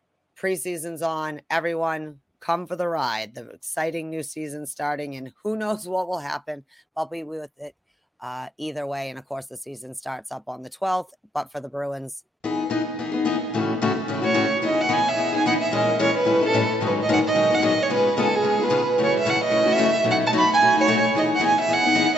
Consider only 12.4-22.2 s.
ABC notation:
X:1
M:4/4
L:1/8
Q:"Swing" 1/4=221
K:E
V:1 name="Violin"
z8 | z4 z c2 z | d f g e2 g f e | d2 c B2 A2 z |
B d f d2 f d c | B2 A G2 B2 z | c e f d2 e2 z | f a b g2 c2 z |
d f g e f3 z |]
V:2 name="Steel-string acoustic guitar"
[E,B,DG] z [E,B,DG] z [E,B,DG] [B,DG] [E,B,DG] z | [A,,C,E,A,CF] z [A,,C,E,A,CF] z [A,,C,E,A,CF] [E,A,CF] [A,,C,E,A,CF] z | [E,B,DG] z [E,B,DG] z [E,B,DG] [B,DG] [E,B,DG] z | [^A,,E,G,CG^A] z [A,,E,G,CGA] z [=A,,E,=G,CE=A] [G,CEA] [A,,E,G,CEA] z |
[G,,D,F,B,DG] z [G,,D,F,B,DG] z [G,,D,F,B,DG] [F,B,DG] [G,,D,F,B,DG] z | [C,G,B,^EG] z [C,G,B,EG] z [C,G,B,EG] [B,EG] [C,G,B,EG] z | [F,,C,E,A,CF] z [F,,C,E,A,CF] z [F,,C,E,A,CF] [E,A,CF] [F,,C,E,A,CF] z | [B,,F,A,DF] z [B,,F,A,DF] z [B,,F,A,DF] [A,DF] [B,,F,A,DF] z |
[E,B,DG] z [E,B,DG] z [E,B,DG] [B,DG] [E,B,DG] z |]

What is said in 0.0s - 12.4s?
preseason's on. Everyone, come for the ride. The exciting new season starting, and who knows what will happen. I'll be with it uh, either way. And of course, the season starts up on the 12th, but for the Bruins